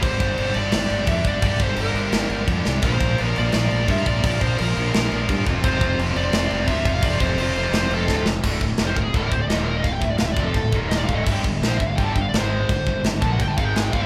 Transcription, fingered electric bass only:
\new Staff \with { instrumentName = "Fingered electric bass" } { \clef bass \time 4/4 \key g \dorian \tempo 4 = 171 g,,8 g,,8 g,,8 g,,8 g,,8 g,,8 f,8 g,,8 | g,,8 g,,8 g,,8 g,,8 g,,8 g,,8 f,8 c,8 | bes,,8 bes,,8 bes,,8 bes,,8 bes,,8 bes,,8 g,8 bes,,8 | bes,,8 bes,,8 bes,,8 bes,,8 bes,,8 bes,,8 g,8 f,,8 |
f,,8 f,,8 f,,8 f,,8 f,,8 f,,8 d,8 f,,8 | f,,8 f,,8 f,,8 f,,8 f,,8 f,,8 d,8 f,,8 | d,,8 d,,8 f,,8 d,,8 d,,8 d,,8 ees,,4 | d,,8 d,,8 d,,8 f,,8 d,,8 ees,,4 d,,8 |
g,,8 g,,8 bes,,8 g,,8 g,,8 g,,8 gis,,4 | g,,8 g,,8 g,,8 bes,,8 g,,8 gis,,4 g,,8 | }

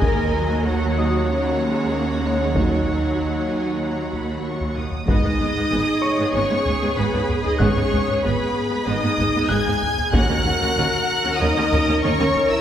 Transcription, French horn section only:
\new Staff \with { instrumentName = "French horn section" } { \time 4/4 \key gis \minor \tempo 4 = 95 ais'4 fis'4 cis'2 | dis'2. r4 | dis'2 cis'4 b8. dis'16 | cis'4 b4 dis'4 gis'4 |
fis'2 dis'4 cis'8. e'16 | }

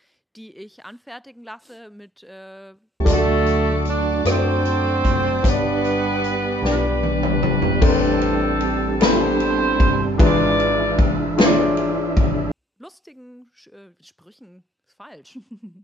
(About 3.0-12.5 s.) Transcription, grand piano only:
<<
  \new Staff \with { instrumentName = "Grand piano" } { \time 6/8 \key a \minor \tempo 4. = 50 <d' f' fis' a' d''>4 r8 <d' fis' a' d''>4 r8 | <d' g' b' des'' d''>4 r8 <d' g' b' d''>4 r8 | <c' d' g' a' bes' b'>4 r8 <b c' d' g' a' b''>4 r8 | <e d' f' gis' b'>4 r8 <d' e' f' gis' des'' d''>4 r8 | }
  \new Staff \with { instrumentName = "Grand piano" } { \clef bass \time 6/8 \key a \minor d4. r4. | g,4. r4. | a,4. r4. | gis,4. r4. | }
>>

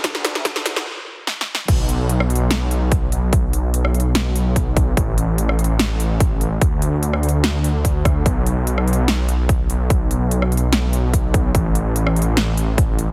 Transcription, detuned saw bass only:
\new Staff \with { instrumentName = "Detuned saw bass" } { \clef bass \time 4/4 \key b \minor \tempo 4 = 146 d,2 r2 | b,,2.~ b,,8 b,,8~ | b,,1 | a,,1 |
d,1 | b,,2.~ b,,8 b,,8~ | b,,1 | a,,1 | }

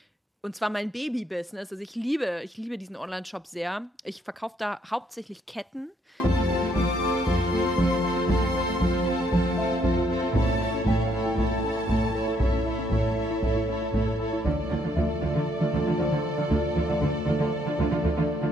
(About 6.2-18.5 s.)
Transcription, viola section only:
\new Staff \with { instrumentName = "Viola section" } { \time 4/4 \key d \minor \tempo 4 = 117 <c' f'>8 <c' f'>8 <c' f'>8 <c' f'>8 <c' f'>8 <c' f'>8 <c' f'>8 <c' f'>8 | <c' f'>8 <c' f'>8 <c' f'>8 <c' f'>8 <c' f'>8 <c' f'>8 <c' f'>8 <c' f'>8 | <a e'>8 <a e'>8 <a e'>8 <a e'>8 <a e'>8 <a e'>8 <a e'>8 <a e'>8 | <a e'>8 <a e'>8 <a e'>8 <a e'>8 <a e'>8 <a e'>8 <a e'>8 <a e'>8 |
<a f'>16 r16 <a f'>16 <a f'>16 <a f'>16 r16 <a f'>16 <a f'>16 r16 <a f'>16 <a f'>16 <a f'>16 <a f'>16 <a f'>16 r16 <a f'>16 | <a f'>16 r16 <a f'>16 <a f'>16 <a f'>16 r16 <a f'>16 <a f'>16 r16 <a f'>16 <a f'>16 <a f'>16 <a f'>16 <a f'>16 r16 <a f'>16 | }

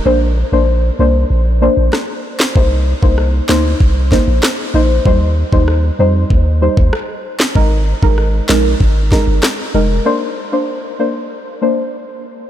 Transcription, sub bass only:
\new Staff \with { instrumentName = "Sub bass" } { \clef bass \time 4/4 \key bes \mixolydian \tempo 4 = 96 bes,,8. bes,,8. c,8 bes,,8. bes,,16 r4 | c,8. c,8. d,8 c,8. bes,,16 r8 bes,,8 | ees,8. ees,8. f,8 ees,8. ees,16 r4 | aes,,8. aes,,8. bes,,8 aes,,8. g,,16 r8 f,,8 |
r1 | }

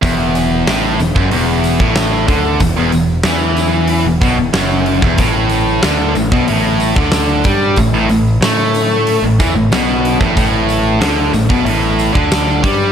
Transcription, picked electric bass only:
\new Staff \with { instrumentName = "Picked electric bass" } { \clef bass \time 4/4 \key a \lydian \tempo 4 = 93 e,,4 a,,8 e,,16 fis,,16 e,,8. a,,8. d,8 | e,,16 e,,16 e,,8 e,4~ e,16 e,,16 b,,16 e,,16 fis,,8. e,,16 | a,,4 d,8 a,,16 b,,16 a,,8. d,8. g,8 | a,,16 a,,16 a,,8 a,4~ a,16 a,,16 e,16 a,,16 b,,8. a,,16 |
a,,4 d,8 a,,16 b,,16 a,,8. d,8. g,8 | }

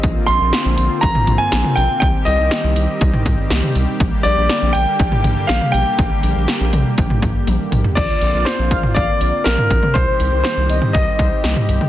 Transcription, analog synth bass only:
\new Staff \with { instrumentName = "Analog synth bass" } { \clef bass \time 4/4 \key c \minor \tempo 4 = 121 bes,,16 r16 bes,,16 bes,,16 r16 bes,,16 bes,,16 r16 bes,,16 r16 bes,,16 r16 bes,,16 r16 bes,,16 r16 | c,16 r16 c,16 c,16 r16 c,16 c,16 r16 c,16 r16 c,16 r16 c,16 r16 c,16 r16 | bes,,16 r16 bes,,16 bes,,16 r16 bes,,16 bes,,16 r16 bes,,16 r16 bes,,16 r16 bes,,16 r16 bes,,16 r16 | bes,,16 r16 bes,,16 bes,,16 r16 bes,,16 bes,,16 r16 bes,,16 r16 bes,,16 r16 bes,,16 r16 bes,,16 r16 |
bes,,16 r16 bes,,16 bes,,16 r16 bes,,16 bes,,16 r16 bes,,16 r16 bes,,16 r16 bes,,16 r16 bes,,16 r16 | c,16 r16 c,16 c,16 r16 c,16 c,16 r16 c,16 r16 c,16 r16 c,16 r16 c,16 r16 | }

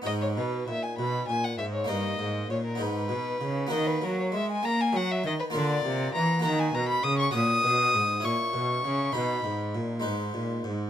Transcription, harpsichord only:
<<
  \new Staff \with { instrumentName = "Harpsichord" } { \time 6/8 \key gis \minor \tempo 4. = 66 <b dis' gis'>2. | <ais dis' ais'>4. <b dis' gis'>4. | <ais fis' ais'>2. | <ais eis' ais'>4. <ais fis' ais'>4. |
<fis' cis''>4. <e' cis''>4. | <dis' dis''>4. <gis dis' b'>4. | }
  \new Staff \with { instrumentName = "Harpsichord" } { \clef bass \time 6/8 \key gis \minor gis,8 b,8 ais,8 b,8 ais,8 gis,8 | g,8 gis,8 ais,8 gis,8 b,8 cis8 | dis8 fis8 gis8 ais8 fis8 dis8 | d8 bis,8 e8 dis8 b,8 cis8 |
ais,8 b,8 gis,8 ais,8 b,8 cis8 | b,8 gis,8 ais,8 gis,8 ais,8 gis,8 | }
>>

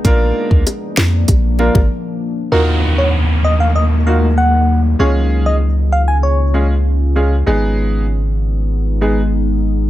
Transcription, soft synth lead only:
\new Staff \with { instrumentName = "Soft synth lead" } { \time 4/4 \key ees \minor \tempo 4 = 97 r1 | bes'16 r8 des''16 r8 ees''16 f''16 ees''16 r16 f''16 r16 ges''8. r16 | des''16 r8 ees''16 r8 f''16 aes''16 des''8. r4 r16 | r1 | }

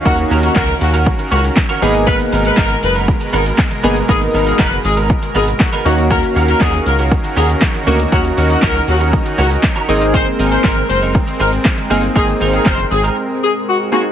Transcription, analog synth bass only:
\new Staff \with { instrumentName = "Analog synth bass" } { \clef bass \time 4/4 \key aes \dorian \tempo 4 = 119 ees,8 ees,8 des,8 ees,8. r16 des,8 r8 aes,,8~ | aes,,8 aes,,8 aes,,8 ges,,8. r16 aes,,8 r8 g,,8 | aes,,8 aes,,8 ges,,8 aes,,8. r16 aes,,8 r8 ees,8~ | ees,8 ees,8 ees,8 des,8. r16 ees,8 r8 d,8 |
ees,8 ees,8 des,8 ees,8. r16 des,8 r8 aes,,8~ | aes,,8 aes,,8 aes,,8 ges,,8. r16 aes,,8 r8 g,,8 | aes,,8 aes,,8 ges,,8 aes,,8 r2 | }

